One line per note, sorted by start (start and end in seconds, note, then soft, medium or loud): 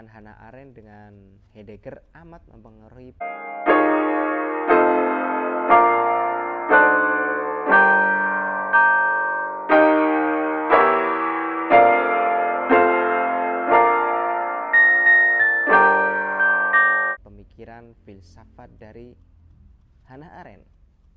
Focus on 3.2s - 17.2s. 3.20 3.68 D#3 medium
3.20 3.69 G#3 medium
3.20 3.70 C#4 medium
3.20 3.70 D#5 medium
3.20 3.70 F5 medium
3.20 3.70 G5 medium
3.20 3.70 G#5 medium
3.66 4.64 D#2 medium
3.66 4.64 D#3 medium
3.66 4.66 D#4 medium
3.66 4.67 F4 medium
3.66 4.68 G#4 medium
3.66 4.68 A#4 medium
3.66 4.69 C#5 medium
4.67 5.65 F1 medium
4.67 5.65 F2 medium
4.67 5.68 D#4 medium
4.67 5.67 F4 medium
4.67 5.69 A4 medium
4.67 5.69 C5 medium
4.67 5.70 D#5 medium
5.68 6.65 A#1 medium
5.68 6.66 A#2 medium
5.68 6.69 D4 medium
5.68 6.69 F4 medium
5.68 6.69 A#4 medium
5.68 6.70 D5 medium
5.68 6.70 F5 medium
5.68 6.66 F5 medium
5.68 6.66 A#5 medium
5.68 6.33 D6 loud
6.69 7.66 D2 medium
6.69 7.66 D3 medium
6.69 7.69 D#4 medium
6.69 7.69 F#4 medium
6.69 7.70 A4 medium
6.69 7.70 C5 medium
6.69 7.70 D5 medium
6.73 7.67 A5 medium
6.73 7.67 C6 medium
6.73 7.34 F#6 loud
7.66 9.66 G1 medium
7.66 9.66 G2 medium
7.66 9.64 D4 medium
7.66 9.65 G4 medium
7.66 9.66 A#4 medium
7.71 9.67 D5 medium
7.71 9.67 G5 medium
7.71 8.67 A#5 medium
7.71 8.67 D6 medium
7.71 8.72 G6 loud
8.73 9.68 A#5 medium
8.73 9.68 D6 medium
8.73 9.42 G6 loud
9.69 10.67 D#2 medium
9.69 10.67 D#3 medium
9.69 10.70 D#4 medium
9.69 10.70 G4 medium
9.69 10.70 A#4 medium
9.69 10.71 D#5 medium
9.69 10.71 G5 medium
10.70 11.67 E2 medium
10.70 11.67 E3 medium
10.70 11.70 E4 medium
10.70 10.77 F#4 medium
10.70 11.70 A#4 medium
10.70 11.71 C#5 medium
10.70 11.72 E5 medium
10.77 11.74 G4 medium
11.70 12.67 F1 medium
11.70 12.67 F2 medium
11.70 12.70 D4 medium
11.70 12.69 F4 medium
11.70 12.71 A#4 medium
11.70 12.71 D5 medium
11.70 12.71 F5 medium
12.69 13.67 F1 medium
12.69 13.67 F2 medium
12.69 13.70 C4 medium
12.69 13.67 F4 medium
12.69 13.71 A4 medium
12.69 13.71 C5 medium
12.69 13.72 F5 medium
13.67 15.67 A#1 medium
13.67 15.67 A#2 medium
13.67 15.65 D4 medium
13.67 15.66 F4 medium
13.67 15.67 A#4 medium
13.72 15.67 D5 medium
13.72 15.68 F5 medium
13.72 14.68 A#5 medium
13.72 14.68 D6 medium
13.72 14.68 F6 medium
14.73 15.05 A#6 loud
15.06 15.36 A#6 medium
15.39 15.73 A6 medium
15.67 17.17 G1 medium
15.67 17.17 G2 medium
15.67 17.17 D4 medium
15.67 17.17 G4 medium
15.67 15.76 A4 medium
15.71 17.17 D5 medium
15.71 17.17 G5 medium
15.71 16.68 A#5 medium
15.71 16.68 D6 medium
15.71 16.38 G6 medium
15.76 17.17 A#4 medium
16.40 16.69 G6 medium
16.73 17.17 D6 medium
16.73 17.17 G6 medium
16.73 17.17 A#6 medium